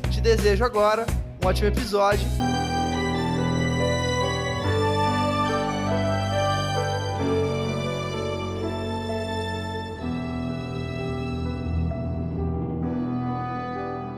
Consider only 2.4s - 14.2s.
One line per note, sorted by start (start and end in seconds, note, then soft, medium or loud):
2.40 4.59 E1 loud
2.40 4.57 E2 medium
2.40 4.59 E2 loud
2.40 4.59 E2 medium
2.40 4.49 B3 medium
2.40 4.54 D4 medium
2.40 3.42 E4 medium
2.40 3.34 G4 loud
2.40 5.96 G4 medium
2.40 2.93 G5 loud
2.40 2.95 G6 loud
2.54 3.20 B3 medium
2.93 3.62 G4 medium
2.93 3.16 B5 loud
2.93 3.15 B6 loud
3.16 3.37 A5 loud
3.16 3.37 A6 loud
3.36 3.77 G4 loud
3.36 4.05 B4 medium
3.36 4.63 B5 loud
3.36 4.63 B6 loud
3.79 4.21 B4 loud
3.79 4.47 D5 medium
4.21 4.64 G4 medium
4.21 4.64 C#5 loud
4.46 7.15 G2 medium
4.50 7.18 B3 medium
4.55 8.45 D4 medium
4.59 7.14 A4 medium
4.59 5.46 A6 loud
4.64 7.17 G1 loud
4.64 7.17 G2 loud
4.64 7.17 G2 medium
4.64 5.91 D5 loud
4.64 5.47 A5 loud
5.05 5.73 B3 medium
5.46 6.16 A4 medium
5.46 5.69 G5 loud
5.46 5.68 G6 loud
5.66 5.90 F#5 loud
5.66 5.88 F#6 loud
5.88 6.60 B4 medium
5.88 6.33 E5 loud
5.88 7.20 G5 loud
5.88 7.19 G6 loud
6.33 7.03 D5 medium
6.33 6.76 D5 loud
6.76 7.21 A4 medium
6.76 7.20 B4 loud
7.02 9.97 F#2 medium
7.07 9.99 A3 medium
7.12 9.92 E4 medium
7.16 9.98 F#2 medium
7.16 10.03 A4 medium
7.16 8.58 D6 loud
7.20 9.98 F#1 medium
7.20 9.98 F#2 medium
7.20 7.66 A4 medium
7.20 8.59 D5 loud
7.66 8.42 A3 medium
7.66 8.13 B4 medium
8.13 10.02 A4 medium
8.13 8.90 A4 medium
8.59 9.37 E4 medium
8.59 9.99 A5 loud
8.59 10.01 A6 loud
9.09 9.83 E5 medium
9.55 10.02 A4 medium
9.84 12.77 E2 medium
9.89 13.27 B3 soft
9.94 13.84 E4 soft
9.98 12.58 E1 medium
9.98 10.09 E2 soft
9.98 13.73 G4 soft
9.98 12.09 G4 medium
9.98 12.33 E5 medium
9.98 12.37 E6 medium
10.02 12.79 E2 medium
10.02 12.58 E2 medium
10.10 10.17 E2 soft
10.19 10.25 E2 soft
10.26 10.34 E2 soft
10.35 10.42 E2 soft
10.43 10.49 E2 soft
10.50 11.25 B3 soft
10.58 10.66 E2 soft
10.68 10.75 E2 soft
10.76 10.83 E2 medium
10.84 10.91 E2 medium
10.93 10.99 E2 medium
10.99 11.07 E2 medium
10.99 11.73 G4 soft
11.08 11.15 E2 medium
11.16 11.24 E2 medium
11.25 11.31 E2 medium
11.33 11.40 E2 medium
11.41 11.48 E2 medium
11.45 11.56 E2 medium
11.45 12.19 B4 soft
11.58 11.65 E2 medium
11.66 11.72 E2 medium
11.73 11.80 E2 medium
11.81 11.88 E2 medium
11.89 11.96 E2 medium
11.89 12.65 E5 soft
11.97 12.04 E2 medium
12.05 12.13 E2 medium
12.14 12.20 E2 medium
12.22 12.29 E2 medium
12.31 12.37 E2 medium
12.37 12.44 E2 medium
12.37 12.83 G4 soft
12.46 12.53 E2 medium
12.54 12.61 E2 medium
12.62 12.68 E2 loud
12.69 12.76 E2 loud
12.82 14.05 E1 medium
12.82 14.18 E2 medium
12.82 14.05 E2 medium
12.82 13.04 E3 medium
12.82 14.17 B3 medium
12.82 13.03 D4 medium
12.82 14.17 B4 medium
12.82 13.04 D5 medium
13.04 14.18 B2 soft
13.04 13.28 G3 medium
13.04 13.28 E4 medium
13.04 13.28 B4 medium
13.27 13.51 E3 medium
13.27 14.18 B3 soft
13.27 14.03 B3 soft
13.27 13.51 D4 medium
13.27 13.51 D5 medium
13.50 13.74 G3 medium
13.50 13.97 D4 soft
13.50 13.74 E4 soft
13.50 13.74 B4 soft
13.74 13.96 E3 soft
13.74 13.96 D4 soft
13.74 14.18 G4 soft
13.74 14.18 G4 medium
13.74 13.97 D5 soft
13.97 14.18 G3 soft
13.97 14.18 D4 soft
13.97 14.18 E4 medium
13.97 14.18 B4 soft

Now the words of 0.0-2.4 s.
Te desejo agora um ótimo episódio